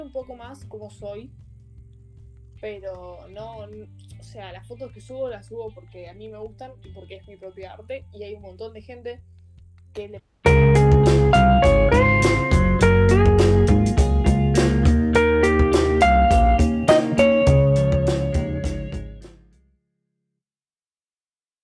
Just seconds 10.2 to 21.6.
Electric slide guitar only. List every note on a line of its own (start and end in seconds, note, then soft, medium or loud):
10.46 10.76 A#4 medium
10.75 11.30 G#4 medium
11.33 11.64 F5 medium
11.62 11.91 C#5 medium
11.92 12.82 C5 medium
12.83 13.11 A#4 medium
13.11 13.65 G#4 medium
15.16 15.45 A#4 medium
15.43 16.03 G4 medium
16.02 16.56 F5 medium
16.89 16.97 D#5 medium
17.19 19.19 C#5 medium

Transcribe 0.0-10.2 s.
un poco más como soy, pero no, sea, las fotos que subo las subo porque a mí me gustan y porque es mi propio arte y hay un montón de gente que le